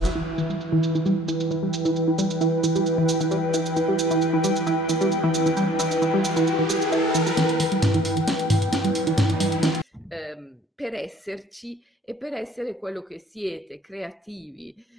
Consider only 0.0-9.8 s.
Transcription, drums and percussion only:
0.05 closed hi-hat medium
0.05 shaker soft
0.16 shaker soft
0.38 shaker medium
0.50 shaker soft
0.61 shaker soft
0.83 shaker medium
0.95 shaker soft
1.06 shaker soft
1.28 shaker medium
1.40 shaker soft
1.51 shaker soft
1.73 shaker medium
1.85 shaker soft
1.96 shaker soft
2.19 shaker medium
2.30 shaker soft
2.41 shaker soft
2.64 shaker medium
2.75 shaker soft
2.86 shaker soft
3.09 shaker medium
3.21 shaker soft
3.31 shaker soft
3.54 shaker medium
3.66 shaker soft
3.76 shaker soft
3.99 shaker medium
4.11 shaker soft
4.22 shaker soft
4.44 shaker medium
4.56 shaker soft
4.67 shaker soft
4.89 shaker medium
5.01 shaker soft
5.12 shaker soft
5.34 shaker medium
5.46 shaker soft
5.57 shaker soft
5.79 shaker medium
5.91 shaker soft
6.02 shaker soft
6.25 shaker medium
6.36 shaker soft
6.47 shaker soft
6.70 shaker medium
6.82 shaker soft
6.92 shaker soft
7.15 shaker medium
7.27 shaker soft
7.37 snare soft
7.37 closed hi-hat medium
7.49 closed hi-hat medium
7.60 open hi-hat loud
7.72 closed hi-hat medium
7.82 snare medium
7.82 closed hi-hat loud
7.82 mid tom medium
7.94 closed hi-hat medium
8.05 open hi-hat medium
8.17 closed hi-hat medium
8.28 snare medium
8.28 closed hi-hat medium
8.39 closed hi-hat medium
8.50 open hi-hat loud
8.50 mid tom medium
8.62 closed hi-hat medium
8.73 snare medium
8.73 closed hi-hat medium
8.84 closed hi-hat medium
8.95 open hi-hat medium
9.07 closed hi-hat medium
9.18 snare medium
9.18 closed hi-hat medium
9.18 mid tom medium
9.30 closed hi-hat medium
9.40 open hi-hat loud
9.52 closed hi-hat medium
9.63 snare medium
9.63 closed hi-hat loud
9.75 closed hi-hat medium

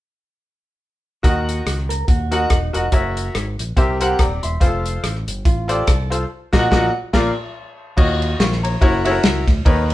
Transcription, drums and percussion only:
1.24 kick loud
1.24 closed hi-hat medium
1.49 closed hi-hat medium
1.67 cross-stick medium
1.67 closed hi-hat medium
1.78 cross-stick soft
1.90 closed hi-hat medium
2.08 kick loud
2.08 closed hi-hat medium
2.32 closed hi-hat medium
2.50 kick medium
2.50 cross-stick loud
2.50 closed hi-hat medium
2.74 closed hi-hat medium
2.92 kick loud
2.92 closed hi-hat medium
3.17 closed hi-hat medium
3.35 cross-stick medium
3.35 closed hi-hat medium
3.59 closed hi-hat medium
3.77 kick loud
3.77 closed hi-hat medium
4.01 closed hi-hat medium
4.19 kick medium
4.19 cross-stick loud
4.19 closed hi-hat medium
4.43 closed hi-hat medium
4.61 kick loud
4.61 closed hi-hat medium
4.86 closed hi-hat medium
5.04 cross-stick medium
5.04 closed hi-hat medium
5.16 cross-stick soft
5.28 closed hi-hat medium
5.45 kick loud
5.45 closed hi-hat medium
5.69 closed hi-hat medium
5.87 kick loud
5.87 cross-stick loud
5.87 closed hi-hat medium
6.12 cross-stick soft
6.12 closed hi-hat medium
6.53 kick loud
6.53 snare loud
6.53 crash medium
6.72 kick medium
6.72 snare loud
7.14 kick medium
7.14 snare loud
7.14 crash medium
7.98 kick loud
7.98 crash medium
8.22 ride medium
8.40 snare medium
8.40 ride medium
8.52 snare soft
8.65 ride medium
8.82 kick loud
8.82 ride medium
9.05 ride medium
9.23 snare loud
9.23 ride medium
9.48 kick medium
9.48 snare soft
9.48 ride medium
9.66 kick loud
9.66 ride medium
9.90 ride medium

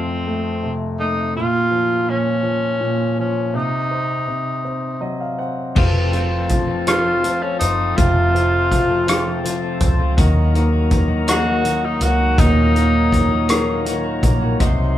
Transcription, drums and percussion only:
5.76 kick loud
5.76 crash medium
6.13 closed hi-hat soft
6.49 kick medium
6.49 closed hi-hat medium
6.87 cross-stick loud
6.87 closed hi-hat medium
7.24 closed hi-hat medium
7.60 closed hi-hat medium
7.98 kick medium
7.98 closed hi-hat medium
8.36 closed hi-hat soft
8.72 kick medium
8.72 cross-stick soft
8.72 closed hi-hat medium
9.08 cross-stick loud
9.08 closed hi-hat medium
9.45 closed hi-hat medium
9.80 kick medium
9.80 closed hi-hat medium
10.18 kick medium
10.18 closed hi-hat medium
10.55 closed hi-hat soft
10.91 kick medium
10.91 closed hi-hat medium
11.28 cross-stick medium
11.28 closed hi-hat medium
11.65 closed hi-hat soft
12.01 closed hi-hat medium
12.38 kick loud
12.38 closed hi-hat medium
12.76 closed hi-hat soft
13.12 kick medium
13.12 cross-stick soft
13.12 closed hi-hat medium
13.49 cross-stick loud
13.49 closed hi-hat medium
13.86 closed hi-hat medium
14.23 kick medium
14.23 closed hi-hat medium
14.60 kick loud
14.60 closed hi-hat medium

